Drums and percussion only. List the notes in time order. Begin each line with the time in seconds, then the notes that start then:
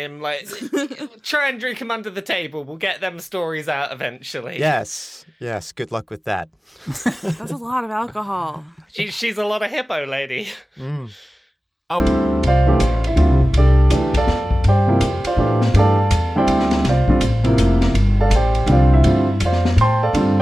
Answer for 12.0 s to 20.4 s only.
12.07 ride
12.43 ride
12.80 hi-hat pedal, ride
13.04 ride
13.17 ride
13.54 ride
13.90 hi-hat pedal, ride
14.14 kick, ride
14.27 snare
14.51 kick
14.64 ride
15.01 hi-hat pedal, ride
15.25 ride
15.61 snare
15.74 ride
16.11 hi-hat pedal, ride
16.48 ride
16.60 snare
16.71 snare, ride
16.84 snare, ride
17.08 kick
17.21 hi-hat pedal, ride
17.44 ride
17.58 hi-hat pedal, ride
17.81 snare, ride
17.95 ride
18.31 hi-hat pedal, ride
18.55 ride
18.67 ride
19.04 ride
19.40 hi-hat pedal, ride
19.52 snare
19.65 snare
19.78 ride
20.14 ride